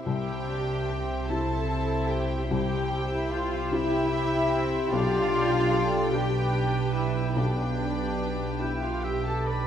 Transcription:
Already playing: harp G3 C4 G4
0.05 double bass section C2, felt piano C2, harp C3, viola section E4 G4, cello section G4, violin section C5 E5 G5
0.46 harp C4, viola section D4
0.88 viola section C4, harp G4
1.28 felt piano C4 E4 G4, french horn section C4, viola section E4, cello section A4, harp C5, violin section E5 A5
2.10 harp C4, cello section G4, violin section G5
2.51 felt piano C2, harp C3, viola section E4 G4, french horn section G4, cello section G4, violin section G5
2.91 harp G3
3.11 cello section E4, violin section E5
3.31 cello section F4, harp G4, violin section F5
3.71 felt piano C4 E4 G4, cello section E4, viola section G4, harp C5, violin section E5 G5
4.12 harp E4, viola section G4
4.52 harp C4, viola section C4
4.91 double bass section B1, felt piano B1, harp B2, viola section D4 G4, cello section F4, violin section D5 F5 G5
5.31 harp D4, viola section G4
5.72 harp G4, viola section A4
6.12 felt piano D4 G4, viola section D4 G4, cello section G4, violin section B4 G5, harp D5
6.53 harp D4
6.94 cello section E4, violin section E5
7.35 felt piano B1, harp B2, french horn section B3, cello section D4, viola section G4, violin section B4 D5 G5
7.78 harp D4
8.19 harp G4
8.61 felt piano D4 G4, cello section E4, harp D5, violin section E5, oboe G5
8.84 cello section F4, violin section F5
9.04 harp D4, cello section G4, oboe E5, violin section G5
9.26 cello section A4, violin section A5
9.47 cello section B4, oboe D5, violin section B5

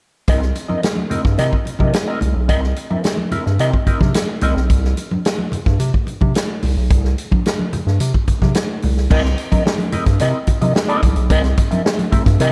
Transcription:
0.28 analog synth bass C2, clean electric guitar C4 E4 A#4 D#5, kick, closed hi-hat, muted conga
0.42 muted clean electric guitar stroke, snare
0.55 muted clean electric guitar stroke, closed hi-hat, muted conga
0.68 analog synth bass G2, clean electric guitar C4 E4 A#4 D#5, high conga
0.82 muted clean electric guitar stroke, snare, closed hi-hat, muted conga
0.97 high conga
1.10 analog synth bass G2, clean electric guitar C4 E4 A#4 D#5, closed hi-hat, low conga
1.24 analog synth bass G2, muted clean electric guitar stroke, kick, snare
1.38 analog synth bass C3, clean electric guitar C4 E4 A#4 D#5, closed hi-hat, muted conga
1.53 kick
1.65 analog synth bass C3, muted clean electric guitar stroke, closed hi-hat, muted conga
1.79 analog synth bass C3, clean electric guitar C4 E4 A#4 D#5, kick, high conga
1.93 snare, closed hi-hat, muted conga
2.08 clean electric guitar C4 E4 A#4 D#5
2.21 analog synth bass C2, muted clean electric guitar stroke, closed hi-hat, muted conga, low conga
2.34 analog synth bass B1, muted clean electric guitar stroke
2.48 analog synth bass C2, clean electric guitar C4 E4 A#4 D#5, kick, closed hi-hat, muted conga
2.63 muted clean electric guitar stroke, snare
2.76 muted clean electric guitar stroke, closed hi-hat
2.90 analog synth bass G2, clean electric guitar C4 E4 A#4 E5, high conga
3.04 muted clean electric guitar stroke, snare, closed hi-hat, muted conga
3.17 high conga
3.31 analog synth bass G2, clean electric guitar C4 E4 A#4 E5, closed hi-hat, muted conga, low conga
3.46 analog synth bass G2, muted clean electric guitar stroke, snare
3.59 analog synth bass C3, clean electric guitar C4 E4 A#4 D#5, closed hi-hat
3.73 muted clean electric guitar stroke, kick
3.87 analog synth bass C3, clean electric guitar C4 E4 A#4 D#5, kick, closed hi-hat
4.00 analog synth bass C3, muted clean electric guitar stroke, kick, snare, high conga
4.14 muted clean electric guitar stroke, snare, closed hi-hat
4.29 muted clean electric guitar stroke
4.41 analog synth bass C2, clean electric guitar C4 E4 A#4 D#5, closed hi-hat, muted conga, low conga
4.57 analog synth bass B1, muted clean electric guitar stroke, snare
4.70 analog synth bass C2, kick, closed hi-hat
4.85 snare
4.97 closed hi-hat, muted conga
5.11 analog synth bass G2, high conga
5.25 snare, closed hi-hat
5.38 high conga
5.52 analog synth bass G2, closed hi-hat, muted conga, low conga
5.66 analog synth bass G2, kick, snare
5.79 analog synth bass C3, closed hi-hat, muted conga
5.94 kick
6.07 analog synth bass C3, closed hi-hat, muted conga
6.21 analog synth bass C3, kick, high conga
6.34 snare, closed hi-hat, muted conga
6.62 analog synth bass C2, open hi-hat, muted conga, low conga
6.77 analog synth bass B1
6.90 analog synth bass C2, kick, closed hi-hat, muted conga
7.05 snare
7.18 closed hi-hat
7.31 analog synth bass G2, kick, high conga
7.46 snare, closed hi-hat, muted conga
7.59 high conga
7.73 analog synth bass G2, closed hi-hat, low conga
7.87 analog synth bass G2, snare
8.00 analog synth bass C3, closed hi-hat, muted conga
8.14 kick
8.28 analog synth bass C3, kick, closed hi-hat, muted conga
8.42 analog synth bass C3, kick, snare, high conga
8.55 snare, closed hi-hat, muted conga
8.82 analog synth bass C2, open hi-hat, low conga
8.97 snare
9.10 analog synth bass C2, clean electric guitar C4 E4 A#4 D#5, kick, crash, muted conga, low conga
9.24 muted clean electric guitar stroke, snare
9.37 muted clean electric guitar stroke, closed hi-hat
9.52 analog synth bass G2, clean electric guitar C4 E4 A#4 D#5, kick, closed hi-hat, high conga
9.66 snare, muted conga
9.79 closed hi-hat, high conga
9.92 analog synth bass G2, clean electric guitar C4 E4 A#4 D#5, closed hi-hat, low conga
10.06 analog synth bass G2, muted clean electric guitar stroke, kick, snare, closed hi-hat
10.19 analog synth bass C3, clean electric guitar C4 E4 A#4 D#5, closed hi-hat, muted conga
10.47 analog synth bass C3, muted clean electric guitar stroke, kick, closed hi-hat, muted conga
10.61 analog synth bass C3, clean electric guitar C4 E4 A#4 D#5, closed hi-hat, high conga
10.75 muted clean electric guitar stroke, snare, muted conga
10.88 clean electric guitar C4 E4 A#4 D#5, closed hi-hat
11.03 analog synth bass C2, muted clean electric guitar stroke, kick, closed hi-hat, high conga, low conga
11.16 analog synth bass B1, muted clean electric guitar stroke, closed hi-hat
11.30 analog synth bass C2, clean electric guitar C4 E4 A#4 D#5, kick, closed hi-hat, low conga
11.44 muted clean electric guitar stroke, snare, closed hi-hat
11.57 muted clean electric guitar stroke, kick, closed hi-hat, muted conga
11.71 analog synth bass G2, clean electric guitar C4 E4 A#4 E5, closed hi-hat, high conga
11.84 muted clean electric guitar stroke, snare, muted conga
11.99 closed hi-hat, high conga
12.12 analog synth bass G2, clean electric guitar C4 E4 A#4 E5, kick, closed hi-hat, low conga
12.25 analog synth bass G2, muted clean electric guitar stroke, kick, snare, closed hi-hat
12.40 analog synth bass C3, clean electric guitar C4 E4 A#4 D#5, closed hi-hat, muted conga

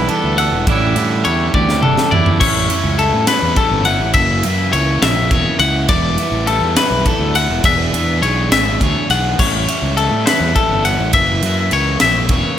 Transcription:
Already playing: clean electric guitar E2 E3 G3 E4
0.09 overdriven electric guitar E3 G3 B3 E4, clean electric guitar D4 A4, ride
0.24 fingered electric bass D2
0.38 overdriven electric guitar E3 G3 B3 E4, clean electric guitar A4 F#5, ride
0.52 fingered electric bass E1
0.67 fingered electric bass A1, clean electric guitar A2 D3 G3 D4 E5, overdriven electric guitar E3 G3 C#4 E4, kick, ride
0.71 clean electric guitar E4
0.96 fingered electric bass A2, clean electric guitar D3, overdriven electric guitar E3 G3 C#4 E4, ride
1.25 fingered electric bass E2, overdriven electric guitar E3 G3 C#4 E4, clean electric guitar G3 C#5, ride
1.54 fingered electric bass D2, overdriven electric guitar E3 G3 C#4 E4, clean electric guitar G4 D5, kick, high tom
1.69 snare
1.82 fingered electric bass G1, overdriven electric guitar E3 G3 C#4 E4, clean electric guitar D4 A4, mid tom
1.98 snare
2.11 fingered electric bass E2, overdriven electric guitar E3 G3 C#4 E4, clean electric guitar E4 D5, floor tom
2.26 floor tom
2.40 fingered electric bass A1, overdriven electric guitar E3 G3 C#4 E4, clean electric guitar C#5, kick, crash
2.70 overdriven electric guitar E3 G3 C#4 E4, ride
2.84 fingered electric bass C#2
2.98 overdriven electric guitar E3 G3 C#4 E4, clean electric guitar A4, ride
3.13 fingered electric bass A2
3.27 overdriven electric guitar E3 G3 C#4 E4, clean electric guitar B4, snare, ride
3.42 fingered electric bass E2
3.56 overdriven electric guitar E3 G3 C#4 E4, clean electric guitar A4, kick, ride
3.71 fingered electric bass G1
3.85 overdriven electric guitar E3 G3 C#4 E4, clean electric guitar F#5, ride
4.00 fingered electric bass A1
4.14 fingered electric bass F#1, overdriven electric guitar C#3 E3 A#3 E4, clean electric guitar E5, kick, ride
4.43 fingered electric bass F#2, overdriven electric guitar C#3 E3 A#3 E4, ride
4.73 fingered electric bass C#2, overdriven electric guitar C#3 E3 A#3 E4, clean electric guitar C#5, ride
5.02 fingered electric bass A#1, overdriven electric guitar C#3 E3 A#3 E4, clean electric guitar E5, snare, ride
5.30 fingered electric bass E1, overdriven electric guitar C#3 E3 A#3 E4, clean electric guitar C#5, kick, ride
5.59 fingered electric bass C#2, overdriven electric guitar C#3 E3 A#3 E4, clean electric guitar F#5, ride
5.88 fingered electric bass E1, overdriven electric guitar E3 G3 B3 E4, clean electric guitar D5, kick, ride
6.18 overdriven electric guitar E3 G3 B3 E4, ride
6.32 fingered electric bass A1
6.47 overdriven electric guitar E3 G3 B3 E4, clean electric guitar A4, ride
6.61 fingered electric bass E2
6.76 overdriven electric guitar E3 G3 B3 E4, clean electric guitar B4, snare, ride
6.90 fingered electric bass B1
7.06 overdriven electric guitar E3 G3 B3 E4, clean electric guitar A4, kick, ride
7.19 fingered electric bass D2
7.35 overdriven electric guitar E3 G3 B3 E4, clean electric guitar F#5, ride
7.50 fingered electric bass E1
7.64 fingered electric bass E1, overdriven electric guitar E3 B3 D4 G#4, clean electric guitar E5, kick, ride
7.93 fingered electric bass E2, overdriven electric guitar E3 B3 D4 G#4, ride
8.22 fingered electric bass B1, overdriven electric guitar E3 B3 D4 G#4, clean electric guitar C#5, ride
8.50 fingered electric bass G#1, overdriven electric guitar E3 B3 D4 G#4, clean electric guitar E5, snare, ride
8.80 fingered electric bass D2, overdriven electric guitar E3 B3 D4 G#4, clean electric guitar C#5, kick, ride
9.10 fingered electric bass B1, overdriven electric guitar E3 B3 D4 G#4, clean electric guitar F#5, ride
9.39 fingered electric bass A1, overdriven electric guitar E3 G3 C#4 E4, clean electric guitar C#5, kick, crash
9.68 overdriven electric guitar E3 G3 C#4 E4, ride
9.82 fingered electric bass C#2
9.97 overdriven electric guitar E3 G3 C#4 E4, clean electric guitar A4, ride
10.11 fingered electric bass A2
10.26 overdriven electric guitar E3 G3 C#4 E4, clean electric guitar B4, snare, ride
10.40 fingered electric bass E2
10.55 overdriven electric guitar E3 G3 C#4 E4, clean electric guitar A4, kick, ride
10.69 fingered electric bass G1
10.85 overdriven electric guitar E3 G3 C#4 E4, clean electric guitar F#5, ride
10.99 fingered electric bass A1
11.13 fingered electric bass F#1, overdriven electric guitar C#3 E3 A#3 E4, clean electric guitar E5, kick, ride
11.42 fingered electric bass F#2, overdriven electric guitar C#3 E3 A#3 E4, ride
11.71 fingered electric bass C#2, overdriven electric guitar C#3 E3 A#3 E4, clean electric guitar C#5, ride
12.00 fingered electric bass A#1, overdriven electric guitar C#3 E3 A#3 E4, clean electric guitar E5, snare, ride
12.29 fingered electric bass E1, overdriven electric guitar C#3 E3 A#3 E4, clean electric guitar C#5, kick, ride

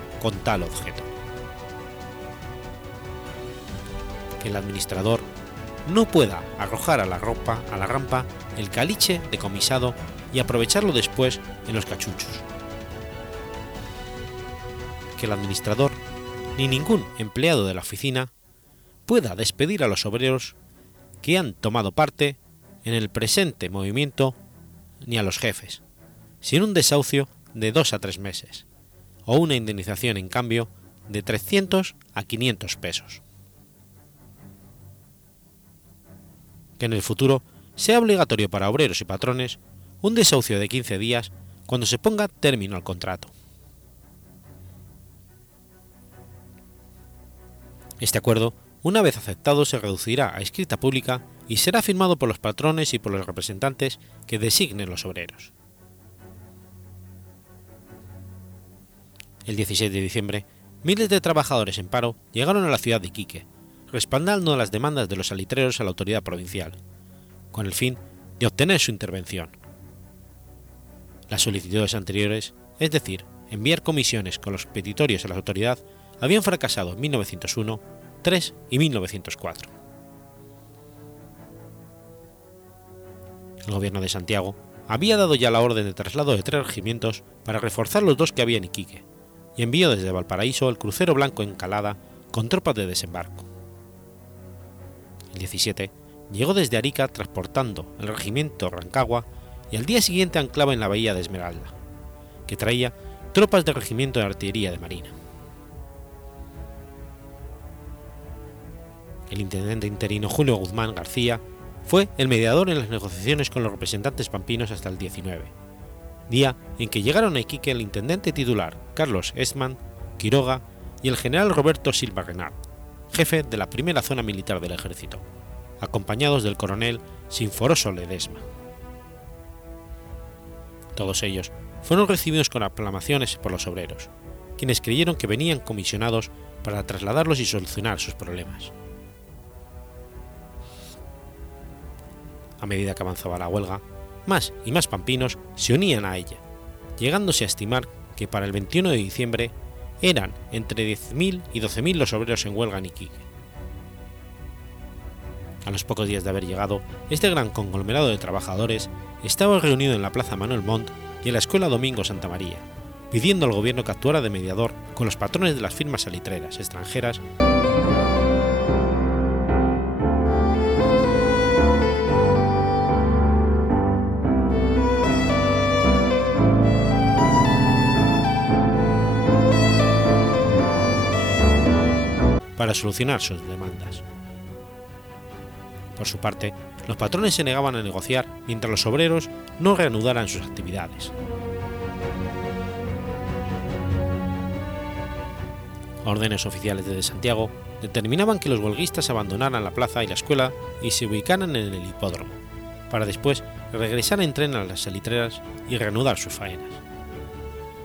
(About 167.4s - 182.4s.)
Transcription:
Already playing: double bass C2, grand piano C3 E3 B3 C4, violin D5
167.40 grand piano C2 G4
167.64 double bass A#1, violin C5
167.71 grand piano A1
167.76 grand piano A#1
167.83 grand piano B1 F3
167.89 grand piano C2 C3 G#3 C4 G4, double bass C2, violin D5
168.16 violin C5
168.67 grand piano C2 C3 F3 G#3 C4 G4, double bass C2
169.47 double bass C2, grand piano C2 C3 F3 G#3 C4 G4
169.99 double bass D2, grand piano D2 D3 A3 C4 F4
170.28 violin G4
170.54 violin A4
170.76 double bass A1, grand piano A1 A2 D3 A3 C4 F4, violin C5
171.05 violin B4
171.57 grand piano D2 D3 A3 C4 F4, double bass D2
171.82 violin A4
172.07 double bass G1, grand piano G1 G2 D3 G3 B3, violin B4
172.11 grand piano G4
172.36 violin G4
172.88 double bass D2, grand piano D2 D3 G3 B3 G4
173.69 grand piano G1 G2 D3 G3 B3 G4, double bass G1
174.23 grand piano C2 C3 G3 B3 E4, double bass C2
174.51 violin A4
174.77 violin B4
175.03 double bass G1, grand piano G1 G2 C3 G3 B3 E4, violin E5
175.30 violin D5
175.84 double bass C2, grand piano C2 C3 G3 B3 E4
176.11 violin C5
176.35 double bass A1, grand piano A1 A2 C#3 G3 A3
176.39 grand piano E4
176.64 violin E5
176.91 violin G5
177.16 double bass E1, grand piano E1 E2 C#3 G3 A3 E4, violin B5
177.45 violin A5
177.94 double bass A1, grand piano A1 A2 C#3 G3 A3 E4
178.24 violin G5
178.47 double bass A1, grand piano A1 A2 D3 A3 C4
178.52 grand piano F4
178.74 violin B4
179.26 double bass A1, grand piano A1 A2 D3 A3 C4 F4, violin C5
179.52 violin E5
179.80 violin D5
180.05 grand piano A1 A2 D3 A3 C4 F4, double bass A1
180.32 double bass F1, violin C5
180.39 grand piano E2
180.45 grand piano F2
180.52 grand piano F#2
180.57 double bass G1, grand piano G1 G2 D3 G3 B3 F4, violin D5
181.12 violin E5
181.37 double bass D2, grand piano D2 D3 G3 B3 F4
181.65 double bass E2, grand piano E2 D3 E3 G#3 B3 E4, violin D5
182.18 double bass B1, grand piano B1 B2 D3 G#3 B3 E4

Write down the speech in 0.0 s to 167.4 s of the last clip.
con tal objeto. Que el administrador no pueda arrojar a la ropa a la rampa el caliche decomisado y aprovecharlo después en los cachuchos. Que el administrador ni ningún empleado de la oficina pueda despedir a los obreros que han tomado parte en el presente movimiento ni a los jefes, sin un desahucio de dos a tres meses, o una indemnización en cambio de 300 a 500 pesos. Que en el futuro sea obligatorio para obreros y patrones un desahucio de 15 días cuando se ponga término al contrato. Este acuerdo, una vez aceptado, se reducirá a escrita pública y será firmado por los patrones y por los representantes que designen los obreros. El 16 de diciembre, miles de trabajadores en paro llegaron a la ciudad de Iquique, respaldando las demandas de los salitreros a la autoridad provincial, con el fin de obtener su intervención. Las solicitudes anteriores, es decir, enviar comisiones con los petitorios a la autoridad, habían fracasado en 1901, 3 y 1904. El gobierno de Santiago había dado ya la orden de traslado de tres regimientos para reforzar los dos que había en Iquique, y envió desde Valparaíso el crucero blanco Encalada con tropas de desembarco. El 17 llegó desde Arica transportando el regimiento Rancagua y al día siguiente anclaba en la bahía de Esmeralda, que traía tropas del regimiento de artillería de Marina. El intendente interino Julio Guzmán García fue el mediador en las negociaciones con los representantes pampinos hasta el 19, día en que llegaron a Iquique el intendente titular Carlos Esman, Quiroga y el general Roberto Silva Renard, jefe de la primera zona militar del ejército, acompañados del coronel Sinforoso Ledesma. Todos ellos fueron recibidos con aclamaciones por los obreros, quienes creyeron que venían comisionados para trasladarlos y solucionar sus problemas. A medida que avanzaba la huelga, más y más pampinos se unían a ella, llegándose a estimar que para el 21 de diciembre eran entre 10.000 y 12.000 los obreros en huelga en Iquique. A los pocos días de haber llegado, este gran conglomerado de trabajadores estaba reunido en la Plaza Manuel Montt y en la Escuela Domingo Santa María, pidiendo al gobierno que actuara de mediador con los patrones de las firmas salitreras extranjeras